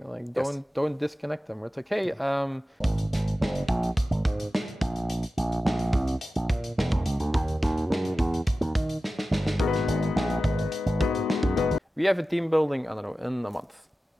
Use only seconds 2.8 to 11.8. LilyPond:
<<
  \new Staff \with { instrumentName = "Grand piano" } { \time 4/4 \key gis \minor \tempo 4 = 106 r1 | r1 | r1 | <gis b dis' fis' ais' b'>4. r4 <gis b dis' fis' b'>8. r16 <gis b dis' fis' b'>8 | }
  \new Staff \with { instrumentName = "Slap bass" } { \clef bass \time 4/4 \key gis \minor gis,,8 gis,,8 fis,,8 ais,,8 r16 gis,,16 gis,8 r8 ais,,8~ | ais,,8 ais,,8 ais,,8 bis,,8 r16 ais,,16 ais,8 e,,16 e,,16 cis,16 d,16 | dis,8 dis,8 fis,8 e,8 r16 dis,16 dis8 r8 g,,8 | gis,,8 gis,,8 ais,,8 gis,,8 r16 gis,,16 gis,8 r16 fis,16 fis,,16 g,,16 | }
  \new DrumStaff \with { instrumentName = "Drums" } \drummode { \time 4/4 <hh bd>16 hh16 <hh sn>16 hh16 sn16 hh16 <hh bd>16 hh16 <hh bd>16 hh16 <hh bd>16 hh16 sn16 hh16 <hh bd>16 hh16 | hh16 hh16 hh16 hh16 sn16 hh16 <hh bd>16 hh16 hh16 hh16 <hh bd>16 hh16 sn16 <hh bd>16 hh16 hh16 | <hh bd>16 hh16 <hh bd sn>16 hh16 sn16 hh16 <hh bd>16 hh16 <hh bd>16 hh16 <hh bd>16 hh16 sn16 sn16 sn16 sn16 | <hh bd>16 <hh sn>16 hh16 hh16 sn16 hh16 <hh bd>16 hh16 hh16 hh16 <hh bd>16 hh16 sn16 <hh bd>16 hh16 hh16 | }
>>